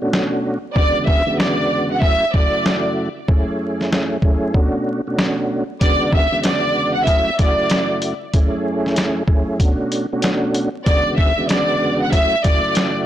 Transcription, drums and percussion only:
0.13 snare
0.76 kick
1.07 kick
1.40 snare
2.02 kick
2.34 kick
2.66 snare
3.28 kick
3.81 snare
3.92 snare
4.22 kick
4.54 kick
5.19 snare
5.81 kick, closed hi-hat
6.13 kick
6.44 snare, closed hi-hat
7.07 kick, closed hi-hat
7.39 kick, closed hi-hat
7.70 snare, closed hi-hat
8.02 closed hi-hat
8.34 kick, closed hi-hat
8.86 snare
8.96 snare, closed hi-hat
9.28 kick
9.60 kick, closed hi-hat
9.92 closed hi-hat
10.22 snare, closed hi-hat
10.54 closed hi-hat
10.86 kick, closed hi-hat
11.18 kick
11.49 snare, closed hi-hat
12.12 kick, closed hi-hat
12.44 kick, closed hi-hat
12.75 snare, closed hi-hat

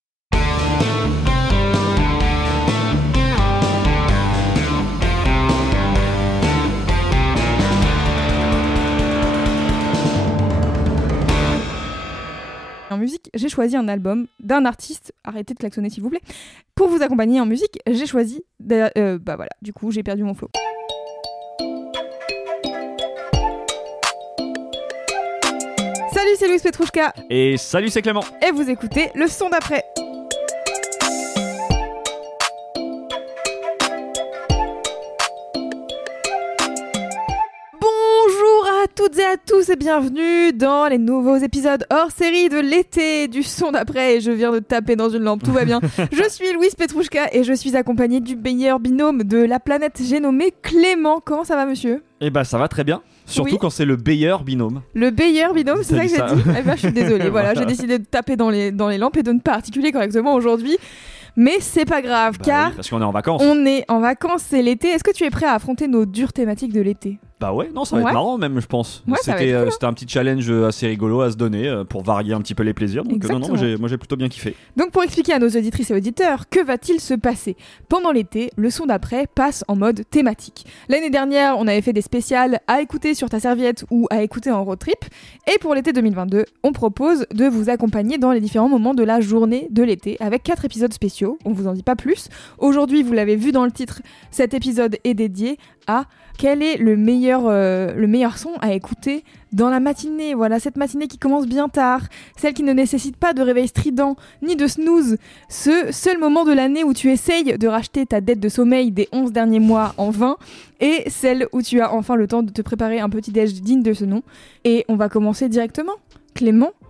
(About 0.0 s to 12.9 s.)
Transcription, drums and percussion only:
0.33 kick, open hi-hat
0.57 snare
0.80 snare, open hi-hat
1.27 kick, open hi-hat
1.50 kick
1.73 snare, open hi-hat
1.97 kick
2.20 kick, open hi-hat
2.44 snare
2.67 snare, open hi-hat
3.15 kick, open hi-hat
3.38 kick
3.62 snare, open hi-hat
3.85 kick
4.09 kick, open hi-hat
4.33 snare
4.55 snare, open hi-hat
5.02 kick, open hi-hat
5.26 kick
5.49 snare, open hi-hat
5.72 kick
5.95 kick, open hi-hat
6.42 snare, open hi-hat
6.88 kick, open hi-hat
7.12 kick
7.36 snare
7.59 snare
7.71 snare
7.82 kick, crash
8.06 kick, crash
8.18 crash
8.29 kick, crash
8.41 crash
8.52 kick, crash
8.64 crash
8.76 kick, crash
8.87 crash
8.99 kick, crash
9.11 crash
9.22 kick, crash
9.34 crash
9.46 kick, crash
9.57 crash
9.69 kick, crash
9.81 crash
9.93 snare
10.05 snare
10.16 high tom
10.28 high tom
10.39 high tom
10.50 mid tom
10.63 mid tom
10.75 mid tom
10.86 mid tom
10.98 mid tom
11.09 floor tom
11.22 floor tom
11.29 kick, snare, crash

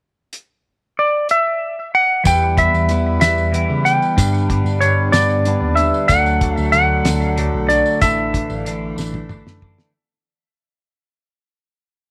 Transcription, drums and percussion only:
0.33 closed hi-hat
1.29 closed hi-hat
2.25 kick, closed hi-hat, tambourine
2.58 kick, closed hi-hat
2.74 tambourine
2.89 closed hi-hat, tambourine
3.21 snare, closed hi-hat, tambourine
3.38 tambourine
3.54 closed hi-hat
3.86 closed hi-hat, tambourine
4.02 tambourine
4.18 kick, closed hi-hat, tambourine
4.34 tambourine
4.50 kick, closed hi-hat
4.66 tambourine
4.82 closed hi-hat, tambourine
5.13 snare, closed hi-hat, tambourine
5.30 tambourine
5.45 closed hi-hat
5.77 closed hi-hat, tambourine
5.94 tambourine
6.08 kick, closed hi-hat, tambourine
6.26 tambourine
6.41 kick, closed hi-hat
6.57 tambourine
6.73 closed hi-hat, tambourine
7.05 snare, closed hi-hat, tambourine
7.22 tambourine
7.38 closed hi-hat
7.70 closed hi-hat, tambourine
7.86 tambourine
8.01 kick, closed hi-hat, tambourine
8.34 kick, closed hi-hat
8.50 tambourine
8.66 closed hi-hat, tambourine
8.98 snare, tambourine
9.14 high tom
9.29 mid tom, tambourine
9.47 snare
9.62 kick
9.78 snare

